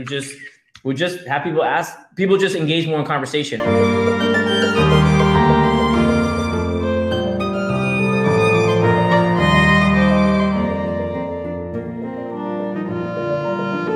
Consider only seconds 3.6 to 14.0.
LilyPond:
<<
  \new Staff \with { instrumentName = "Violin" } { \time 2/4 \key bes \major \tempo 4 = 104 d'''8. d'''16 g'''16 a'''16 g'''16 f'''16 | ees'''16 c'''16 d'''16 c'''16 bes''8 c'''8 | d'''4. r8 | g'''8 ees'''16 f'''16 ees'''4 |
d'''16 ees'''16 d'''16 c'''16 bes''4 | c'''8. ees'''16 d'''8. c'''16 | bes''4 r4 | bes'2 |
d''2 | }
  \new Staff \with { instrumentName = "Viola" } { \time 2/4 \key bes \major bes'2 | g'2 | f'4 a'8 c''8 | r4 g'8 a'8~ |
a'4 bes'8 d''8 | ees''4 c''4 | d''4. r8 | bes8 c'8 d'8. ees'16 |
f'4.~ f'16 a'16 | }
  \new Staff \with { instrumentName = "Grand piano" } { \time 2/4 \key bes \major g,16 bes'16 g16 bes'16 d'16 bes'16 g'16 bes'16 | ees,16 bes'16 bes16 bes'16 d,16 bes'16 bes16 bes'16 | f,16 bes'16 bes16 bes'16 f,16 c''16 a16 c''16 | bes,,16 d''16 g16 d''16 c,16 c''16 g16 c''16 |
a,,16 c''16 f16 c''16 bes,,16 d''16 f16 d''16 | ees,16 ees''16 g16 ees''16 ees'16 ees''16 g'16 ees''16 | f,16 bes'16 f16 bes'16 f,16 a'16 f16 a'16 | bes,,16 f16 bes'16 d''16 bes''16 f'16 bes'16 f16 |
bes,,16 bes16 bes'16 d''16 bes''16 bes'16 d'16 bes16 | }
  \new Staff \with { instrumentName = "Cello" } { \clef bass \time 2/4 \key bes \major bes4 a4 | g4 bes4 | bes4 a8 r8 | g4 g4 |
f4 f4 | g2 | bes4 c'8 d'8 | bes4 g4 |
f8 d8 g8 f8 | }
>>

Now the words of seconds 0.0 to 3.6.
would just would just have people ask people just engage more in conversation.